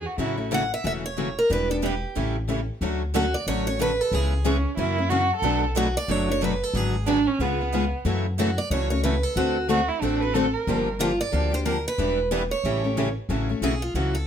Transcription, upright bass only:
0.18 0.71 A1 medium
0.84 1.37 E1 medium
1.50 2.02 E1 medium
2.16 2.68 A1 medium
2.81 3.33 D2 medium
3.47 3.99 A1 medium
4.12 4.64 C#2 medium
4.77 5.30 F#2 medium
5.42 5.95 B1 medium
6.08 6.61 F#1 medium
6.74 7.26 G#1 medium
7.39 7.92 C#2 medium
8.05 8.57 F#2 medium
8.70 9.23 C#2 medium
9.36 9.88 D2 medium
10.02 10.54 A1 medium
10.67 11.20 G1 medium
11.33 11.85 D2 medium
11.98 12.51 E1 medium
12.64 13.16 A1 medium
13.29 13.55 A1 medium
13.62 13.90 B1 medium
13.94 14.22 C#2 medium

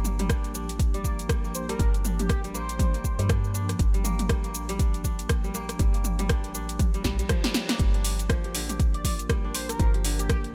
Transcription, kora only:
0.00 0.18 G3 medium
0.00 1.04 A#3 medium
0.00 0.23 D4 medium
0.19 0.93 G3 loud
0.30 0.54 D4 medium
0.54 1.79 D4 medium
0.94 1.28 G3 medium
1.04 1.44 A#3 loud
1.29 1.68 G3 medium
1.44 2.54 A#3 medium
1.69 2.43 G3 loud
1.79 2.04 D4 medium
2.04 3.29 D4 medium
2.44 2.78 G3 medium
2.54 2.94 A#3 loud
2.79 3.18 G3 medium
2.94 4.04 A#3 medium
3.19 3.93 G3 loud
3.29 3.54 D4 medium
3.54 4.79 D4 medium
3.94 4.28 G3 medium
4.04 4.44 A#3 loud
4.29 4.68 G3 medium
4.44 5.54 A#3 medium
4.69 5.43 G3 loud
4.79 5.04 D4 medium
5.04 6.29 D4 medium
5.44 5.78 G3 medium
5.54 5.94 A#3 loud
5.79 6.18 G3 medium
5.94 7.69 A#3 medium
6.19 6.93 G3 loud
6.29 6.54 D4 medium
6.54 7.94 D4 medium
6.94 7.03 G3 medium
7.05 7.18 G3 loud
7.19 7.43 G3 medium
7.29 7.84 F3 loud
7.44 7.78 G3 loud
7.69 9.62 A#3 medium
7.79 8.60 G3 medium
7.94 9.44 D4 medium
8.29 8.59 F3 medium
8.44 8.69 G4 medium
8.55 10.03 D3 medium
8.69 9.94 G4 medium
9.04 10.54 F4 medium
9.29 10.10 G3 medium
9.44 10.54 D4 medium
9.80 10.10 F3 medium
9.94 10.19 G4 medium
10.04 10.54 D3 medium
10.19 10.54 G4 medium

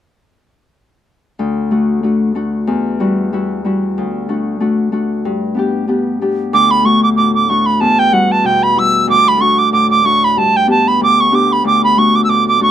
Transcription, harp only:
1.39 2.73 D2 medium
1.71 2.03 A3 soft
1.71 2.03 D4 soft
1.71 2.04 F#4 soft
2.03 2.34 A3 soft
2.03 2.35 D4 soft
2.03 2.36 F#4 soft
2.35 4.28 A3 soft
2.35 4.29 D4 soft
2.35 3.00 F#4 soft
2.67 4.02 E2 medium
3.00 3.32 G3 soft
3.00 3.33 E4 soft
3.00 3.33 F#4 medium
3.33 3.63 G3 soft
3.33 3.65 E4 soft
3.33 3.65 F#4 soft
3.65 4.02 G3 soft
3.65 6.26 E4 soft
3.65 4.29 F#4 soft
3.98 5.30 D2 soft
4.29 4.60 A3 soft
4.29 4.60 D4 soft
4.29 4.61 F#4 soft
4.60 4.92 A3 soft
4.60 4.92 D4 soft
4.60 4.93 F#4 soft
4.92 6.84 A3 soft
4.92 5.56 D4 soft
4.92 5.31 F#4 soft
5.25 6.58 G2 medium
5.55 5.87 B3 soft
5.55 5.88 D4 soft
5.59 5.88 G4 medium
5.88 6.21 B3 soft
5.88 6.21 D4 soft
5.88 6.22 G4 soft
6.21 9.32 B3 soft
6.21 6.85 D4 soft
6.21 6.91 G4 soft
6.53 7.85 D2 medium
6.84 7.48 A3 soft
6.84 7.49 D4 soft
6.84 7.50 F#4 soft
7.18 7.85 A2 medium
7.49 9.37 A3 soft
7.49 9.39 D4 soft
7.49 8.13 F#4 soft
7.81 9.13 E2 medium
8.12 8.75 G3 soft
8.12 8.76 E4 soft
8.12 8.77 F#4 medium
8.44 9.13 B2 medium
8.76 9.13 G3 soft
8.76 11.37 E4 soft
8.76 9.41 F#4 soft
9.07 10.41 D2 medium
9.37 10.04 A3 soft
9.37 10.04 D4 soft
9.42 10.05 F#4 medium
9.73 10.41 A2 medium
10.04 11.96 A3 soft
10.04 10.67 D4 soft
10.04 10.43 F#4 soft
10.37 11.05 G2 medium
10.67 11.31 B3 soft
10.67 11.31 D4 soft
10.67 11.32 G4 medium
11.01 11.63 D2 medium
11.32 12.70 B3 soft
11.32 11.97 D4 soft
11.32 12.04 G4 soft
11.64 12.70 D2 medium
11.97 12.60 A3 soft
11.97 12.60 D4 soft
11.97 12.61 F#4 soft
12.29 12.70 A2 soft
12.60 12.70 A3 soft
12.60 12.70 D4 soft
12.60 12.70 F#4 soft

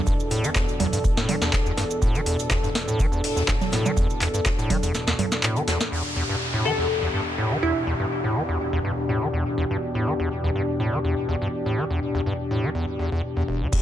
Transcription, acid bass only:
0.07 0.14 G2 medium
0.31 0.45 A2 medium
0.44 0.50 E3 loud
0.55 0.66 E2 medium
0.80 0.87 E2 loud
0.93 0.99 G2 medium
1.17 1.30 A2 medium
1.29 1.36 E3 loud
1.42 1.51 E2 medium
1.66 1.72 E2 loud
1.77 1.85 G2 medium
2.02 2.16 A2 medium
2.15 2.21 E3 loud
2.26 2.37 E2 medium
2.51 2.58 E2 loud
2.63 2.70 G2 medium
2.88 3.01 A2 medium
2.99 3.06 E3 loud
3.12 3.22 E2 medium
3.36 3.43 E2 loud
3.48 3.55 G2 medium
3.72 3.87 A2 medium
3.85 3.92 E3 loud
3.97 4.08 E2 medium
4.21 4.28 E2 loud
4.34 4.41 G2 medium
4.59 4.71 A2 medium
4.70 4.77 E3 loud
4.83 4.92 E2 medium
5.07 5.14 E2 loud
5.19 5.26 G2 medium
5.43 5.58 A2 medium
5.56 5.62 E3 loud
5.68 5.78 E2 medium
5.92 6.03 E2 medium
6.16 6.24 E2 loud
6.29 6.36 G2 medium
6.54 6.67 A2 medium
6.65 6.72 E3 loud
6.78 6.88 E2 medium
7.03 7.09 E2 loud
7.14 7.21 G2 medium
7.38 7.53 A2 medium
7.51 7.58 E3 loud
7.63 7.73 E2 medium
7.87 7.94 E2 loud
8.00 8.06 G2 medium
8.24 8.37 A2 medium
8.36 8.43 E3 loud
8.49 8.58 E2 medium
8.73 8.80 E2 loud
8.85 8.92 G2 medium
9.09 9.23 A2 medium
9.22 9.28 E3 loud
9.34 9.44 E2 medium
9.58 9.65 E2 loud
9.71 9.77 G2 medium
9.95 10.08 A2 medium
10.07 10.14 E3 loud
10.20 10.29 E2 medium
10.44 10.50 E2 loud
10.55 10.63 G2 medium
10.80 10.94 A2 medium
10.93 10.99 E3 loud
11.04 11.15 E2 medium
11.29 11.36 E2 loud
11.42 11.48 G2 medium
11.66 11.79 A2 medium
11.78 11.85 E3 loud
11.90 12.00 E2 medium
12.15 12.21 E2 loud
12.26 12.33 G2 medium
12.51 12.65 A2 medium
12.64 12.70 E3 loud
12.75 12.86 E2 medium
12.99 13.10 E2 medium
13.12 13.22 E2 loud
13.37 13.43 E2 loud
13.48 13.63 E1 medium
13.61 13.68 E2 medium
13.73 13.82 E2 medium

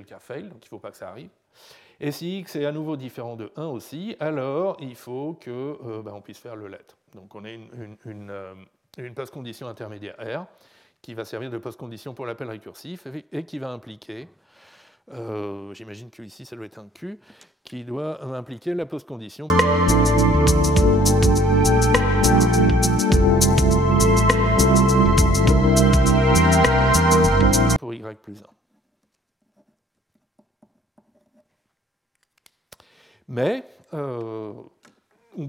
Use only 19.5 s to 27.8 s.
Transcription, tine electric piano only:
19.50 19.85 F3 medium
19.50 19.85 C4 medium
19.50 19.86 D4 medium
19.50 19.86 E4 medium
19.50 19.87 A4 medium
19.86 20.73 F3 medium
19.86 20.73 C4 medium
19.86 20.74 D4 medium
19.86 20.75 E4 medium
19.91 20.75 A4 medium
20.74 22.20 G3 medium
20.74 22.20 A#3 medium
20.74 22.21 D4 medium
20.74 22.21 F4 medium
20.79 22.22 A4 medium
22.22 23.08 G3 medium
22.22 23.09 A#3 medium
22.22 23.09 D4 medium
22.22 23.10 F4 medium
22.26 23.10 A4 medium
23.10 24.55 G3 medium
23.10 24.56 C4 medium
23.10 24.56 E4 medium
23.10 24.57 F4 medium
23.14 24.57 A4 medium
24.57 25.43 G3 medium
24.57 25.44 C4 medium
24.57 25.44 E4 medium
24.57 25.45 F4 medium
24.62 25.46 A4 medium
25.45 26.90 G3 medium
25.45 26.91 C4 medium
25.45 26.91 D4 medium
25.45 26.92 E4 medium
25.50 26.93 A#4 medium
27.40 27.55 G3 medium
27.40 27.55 C4 medium
27.40 27.56 D4 medium
27.40 27.56 E4 medium
27.40 27.56 C5 medium

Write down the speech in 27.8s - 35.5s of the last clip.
pour y plus 1. Mais euh, on